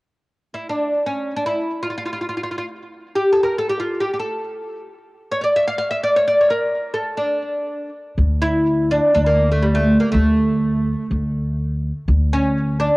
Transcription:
0.54 oud E4
0.69 oud D4
1.06 oud C#4
1.36 oud D4
1.46 oud E4
1.83 oud F4
1.90 oud F4
1.98 oud F4
2.06 oud F4
2.13 oud F4
2.21 oud F4
2.29 oud F4
2.37 oud F4
2.43 oud F4
2.51 oud F4
2.58 oud F4
3.15 oud G4
3.33 oud A4
3.43 oud A#4
3.58 oud A4
3.69 oud G4
3.80 oud F4
4.00 oud G4
4.13 oud G4
4.19 oud A4
5.31 oud C#5
5.41 oud C#5 D5
5.56 oud E5
5.68 oud F5
5.78 oud F5
5.91 oud E5
6.03 oud D5
6.16 oud C#5
6.28 oud D5
6.41 oud C#5
6.50 oud A#4
6.94 oud A4
7.17 oud D4
8.18 upright bass D2
8.42 oud E4
8.91 oud D4
9.15 upright bass D2, oud D4
9.26 oud A#3
9.52 oud A3
9.63 oud G3
9.75 oud A3
10.00 oud A#3
10.12 upright bass D2, oud A3
11.11 upright bass D2
12.08 upright bass D2
12.33 oud C#4
12.80 oud D4

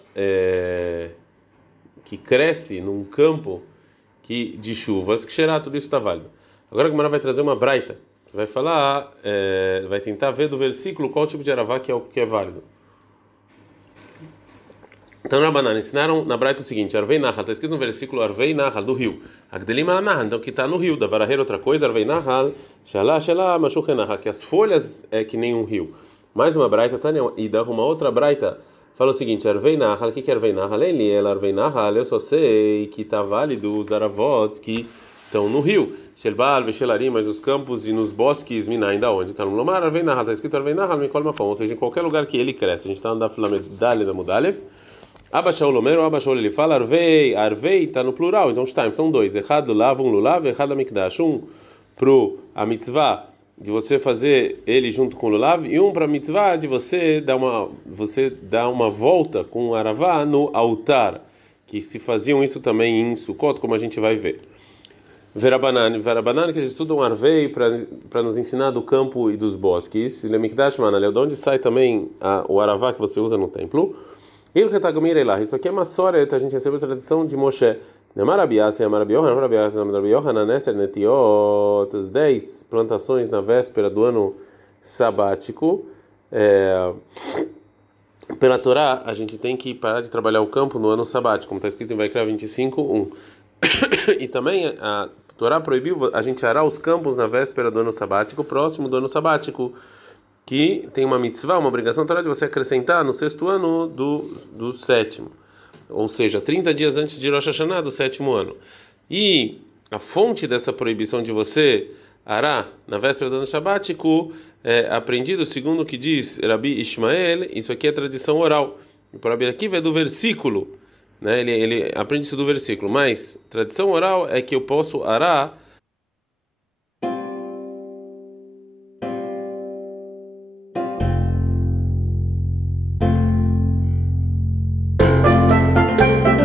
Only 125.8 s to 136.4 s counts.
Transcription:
127.02 nylon-string guitar G3 C4 F4
129.02 nylon-string guitar G3 C4 F4
130.75 nylon-string guitar G3 C4 F4
131.00 fingered electric bass F1, nylon-string guitar A3 C4 F4
133.01 fingered electric bass F1, nylon-string guitar A3 C4 F4
135.00 fingered electric bass F1, steel pan E4 C5, cowbell
135.24 nylon-string guitar A3 C4 F4, steel pan F4 D5
135.49 steel pan A4 E5, cowbell
135.75 nylon-string guitar A3 C4 F4, steel pan A4 F5
135.88 nylon-string guitar A3 C4 F4
135.99 fingered electric bass C2, steel pan C5 G5, cowbell
136.25 nylon-string guitar A3 C4 F4, steel pan G4 E5
136.38 nylon-string guitar A3 C4 D4

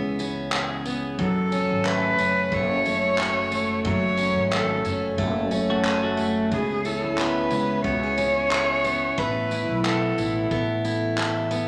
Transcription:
Already playing: upright bass C#2, steel-string acoustic guitar C#3 E3 B3 C#4 G#4
0.19 steel-string acoustic guitar B3 C#4, tambourine
0.52 steel-string acoustic guitar C#4 G#4, clap
0.86 steel-string acoustic guitar B3, tambourine
1.19 upright bass F#1, steel-string acoustic guitar F#2 F#3, cello A4, kick
1.52 steel-string acoustic guitar C#4, tambourine
1.70 upright bass G#1
1.85 steel-string acoustic guitar A3, cello B4, clap
2.18 upright bass F#1, steel-string acoustic guitar C#4, tambourine
2.52 upright bass F#1, steel-string acoustic guitar A3 A4, cello C#5, kick
2.85 steel-string acoustic guitar A3 C#4, tambourine
3.18 steel-string acoustic guitar C#4 F#4, clap
3.52 steel-string acoustic guitar A3, tambourine
3.85 upright bass F#1, steel-string acoustic guitar F#2 F#3, cello C#5, kick
4.17 steel-string acoustic guitar C#4, tambourine
4.37 upright bass G#1
4.51 steel-string acoustic guitar A3, cello A4, clap
4.85 upright bass F#1, steel-string acoustic guitar C#4, tambourine
5.18 upright bass F#1, steel-string acoustic guitar A3 A4, kick
5.51 steel-string acoustic guitar A3 C#4, tambourine
5.70 clean electric guitar A3 F#4
5.85 clean electric guitar C#4 A4, steel-string acoustic guitar C#4 F#4, clap
6.03 clean electric guitar A3 F#4
6.17 steel-string acoustic guitar A3, tambourine
6.52 upright bass C#2, steel-string acoustic guitar C#3 B3, cello G#4, kick
6.85 steel-string acoustic guitar C#4 E4, cello A4, tambourine
7.04 upright bass D2
7.18 steel-string acoustic guitar B3, cello B4, clap
7.51 upright bass C#2, steel-string acoustic guitar C#4 E4, tambourine
7.84 upright bass C#2, steel-string acoustic guitar B3 F#4, cello C#5, kick
8.03 steel-string acoustic guitar G#4
8.17 steel-string acoustic guitar B3 C#4, tambourine
8.51 steel-string acoustic guitar E4 G#4, clap
8.84 steel-string acoustic guitar B3, tambourine
9.17 upright bass A1, steel-string acoustic guitar A3 B3, cello B4, kick
9.51 steel-string acoustic guitar E4, tambourine
9.69 upright bass B1
9.84 steel-string acoustic guitar B3, cello A4, clap
10.18 upright bass A1, steel-string acoustic guitar E4, tambourine
10.51 upright bass A1, steel-string acoustic guitar B3 A4, kick
10.85 steel-string acoustic guitar B3 E4, tambourine
11.18 steel-string acoustic guitar E4 A4, clap
11.51 steel-string acoustic guitar B3, tambourine

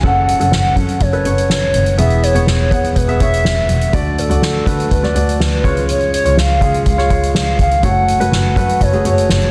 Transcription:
Already playing: grand piano F5
0.03 double bass F#1, grand piano C#4 A4 F#5, soft synth lead F#5, kick, crash
0.28 closed hi-hat
0.39 double bass F#1, grand piano C#4 A4 F#5, closed hi-hat
0.51 double bass F#1, soft synth lead F#5, snare
0.76 double bass F#2, grand piano C#4 A4 F#5, kick, closed hi-hat
0.88 closed hi-hat
1.00 double bass F#1, soft synth lead C#5, kick, closed hi-hat
1.12 grand piano C#4 A4 B4, closed hi-hat
1.24 double bass F#1, grand piano C#4 A4 C#5, closed hi-hat
1.38 closed hi-hat
1.50 double bass F#1, soft synth lead C#5, snare
1.74 double bass F#1, closed hi-hat
1.86 closed hi-hat
1.98 double bass E1, grand piano E3 B3 G#4 E5, soft synth lead E5, closed hi-hat
2.10 closed hi-hat
2.23 soft synth lead C#5, closed hi-hat
2.34 double bass E1, grand piano B3 G#4 C#5, closed hi-hat
2.47 double bass E1, snare
2.71 double bass E2, grand piano B3 G#4 F#5, kick, closed hi-hat
2.84 closed hi-hat
2.96 double bass E1, soft synth lead B4, kick, closed hi-hat
3.07 grand piano B3 G#4 E5, closed hi-hat
3.20 double bass E1, grand piano B3 G#4 C#5, soft synth lead E5, kick, closed hi-hat
3.34 closed hi-hat
3.44 double bass E1, snare
3.69 double bass E1, closed hi-hat
3.81 closed hi-hat
3.93 double bass D2, grand piano D3 A3 F#4 D5, soft synth lead D5, kick, closed hi-hat
4.18 soft synth lead A4, closed hi-hat
4.29 double bass D2, grand piano A3 F#4 D5, closed hi-hat
4.42 double bass D2, snare
4.66 double bass D3, grand piano A3 F#4 B4, kick, closed hi-hat
4.80 closed hi-hat
4.91 double bass D2, soft synth lead B4, kick, closed hi-hat
5.03 grand piano A3 F#4 D5, snare
5.15 double bass D2, grand piano A3 F#4 D5, closed hi-hat
5.29 closed hi-hat
5.39 double bass D2, soft synth lead B4, snare
5.63 double bass C#2, grand piano C#3 G#3 F4 C#5, kick, closed hi-hat
5.77 closed hi-hat
5.89 soft synth lead C#5, closed hi-hat
6.00 closed hi-hat
6.14 soft synth lead C#5, closed hi-hat
6.24 double bass C#2, grand piano G#3 F4 C#5, closed hi-hat
6.37 double bass C#2, soft synth lead F5, snare
6.61 double bass C#3, grand piano G#3 F4 G#4, kick, closed hi-hat
6.74 closed hi-hat
6.86 double bass C#2, soft synth lead F5, kick, closed hi-hat
6.97 grand piano G#3 F4 C#5, snare
7.09 double bass C#2, grand piano G#3 F4 C#5, kick, closed hi-hat
7.23 closed hi-hat
7.34 double bass C#2, soft synth lead F5, snare
7.59 double bass C#2, soft synth lead F5, kick, closed hi-hat
7.71 closed hi-hat
7.83 double bass F#1, grand piano A3 F#4 C#5, soft synth lead F#5, kick, closed hi-hat
8.08 closed hi-hat
8.19 double bass F#1, grand piano A3 F#4 B4, closed hi-hat
8.32 double bass F#1, soft synth lead F#5, snare
8.56 double bass F#2, grand piano A3 F#4 B4, kick, closed hi-hat
8.69 closed hi-hat
8.81 double bass F#1, soft synth lead C#5, kick, closed hi-hat
8.93 grand piano A3 F#4 G#4, closed hi-hat
9.05 double bass F#1, grand piano A3 F#4 C#5, soft synth lead C#5, closed hi-hat
9.18 closed hi-hat
9.29 double bass F#1, soft synth lead C#5, snare
9.41 closed hi-hat

